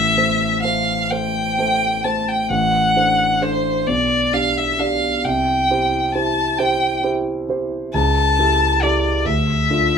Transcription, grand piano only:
Already playing: A1
0.17 A3 A4 C5
0.64 A3 A4 C5
1.11 A3 A4 C5
1.59 A3 A4 C5
2.05 A3 A4 C5
2.50 A1
2.96 D4 A4 C5
3.41 D4 A4 C5
3.87 B1
4.33 D4 G4 D5
4.79 D4 G4 D5
5.25 C2
5.70 E4 G4 C5
6.15 E4 G4 C5
6.59 E4 G4 C5
7.03 E4 G4 C5
7.49 E4 G4 C5
7.94 C#2
8.38 E4 G4 A4
8.82 E4 G4 A4
9.25 D2
9.70 D4 F4 A4

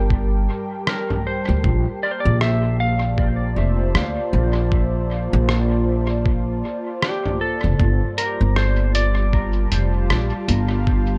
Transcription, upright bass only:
Already playing: G1
1.49 D2
1.64 A#1
2.25 A#1
3.56 F1
3.95 D2
4.33 A#1
5.33 A#1
7.64 F1
7.79 G1
8.41 G1
9.72 F1
10.10 A#1
10.48 G1

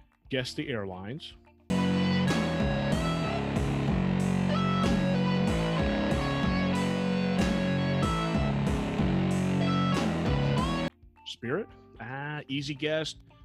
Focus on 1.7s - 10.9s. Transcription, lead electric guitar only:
Already playing: B4
2.27 C#5
2.92 E5
4.50 E5
4.83 C#5
5.14 B4
5.78 C#5
6.10 C#5
6.74 B4
7.38 C#5
8.02 E5
9.61 E5
9.92 C#5
10.25 B4
10.56 C#5

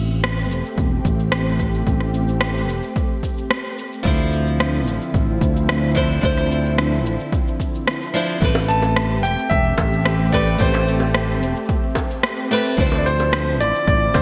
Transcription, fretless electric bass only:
Already playing: A1
0.50 E1
0.78 E1
1.05 A1
1.87 A1
2.68 E1
4.05 D2
4.86 A1
5.14 A1
5.41 D2
6.23 D2
7.05 A1
8.42 A1
9.24 E1
9.51 E1
9.78 A1
10.60 A1
11.42 E1
12.78 D2
13.60 A1
13.87 A1
14.14 D2

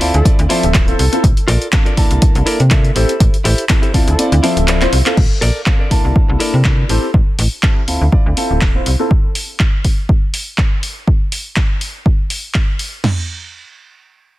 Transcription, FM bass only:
0.01 D2
0.14 D2
0.39 D2
0.64 D1
0.99 C2
1.24 A#1
1.48 A#1
1.97 C2
2.11 C2
2.22 C2
2.35 C2
2.60 C3
2.96 A1
3.20 A1
3.45 A1
3.94 D2
4.07 D2
4.32 D2
4.57 D1
4.93 C2
5.17 A#1
5.42 A#1
5.91 C2
6.05 C2
6.29 C2
6.54 C3
6.89 A1
7.14 A1
7.39 A1
7.88 D2
8.01 D2
8.26 D2
8.51 D1
8.87 C2

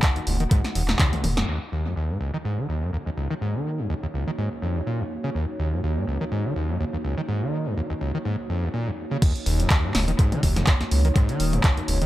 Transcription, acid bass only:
0.03 D#2
0.16 D#2
0.27 C#2
0.40 D#3
0.51 G#2
0.75 D#2
0.89 D#1
0.99 D#2
1.13 C#2
1.24 D#2
1.37 F#2
1.48 D#2
1.72 D#2
1.85 F#2
1.96 D#2
2.10 G#2
2.21 C#2
2.34 D#3
2.45 G#2
2.58 D#3
2.69 D#2
2.82 F#2
2.93 D#2
3.06 D#2
3.17 C#2
3.31 D#3
3.41 G#2
3.55 D#3
3.79 F#2
3.90 D#2
4.03 D#2
4.14 C#2
4.27 D#3
4.38 G#2
4.62 F2
4.76 D#2
4.87 A#2
5.00 D#2
5.24 C#3
5.35 D#2
5.59 D#2
5.73 F#2
5.83 D#2
5.97 G#2
6.07 C#2
6.21 D#3
6.32 G#2
6.45 D#3
6.56 D#2
6.69 F#2
6.80 D#2
6.93 D#2
7.04 C#2
7.18 D#3
7.28 G#2
7.42 D#3
7.66 F#2
7.77 D#2
7.90 D#2
8.01 C#2
8.14 D#3
8.25 G#2
8.49 F2
8.63 D#2
8.74 A#2
8.87 D#2
9.11 C#3
9.22 D#2
9.46 D#2
9.60 F#2
9.70 D#2
9.84 G#2
9.95 C#2
10.08 D#3
10.19 G#2
10.32 D#3
10.43 D#2
10.56 F#2
10.67 D#2
10.81 D#2
10.91 C#2
11.05 D#3
11.16 G#2
11.29 D#3
11.53 F#2
11.64 D#2
11.77 D#2
11.88 C#2
12.02 D#3

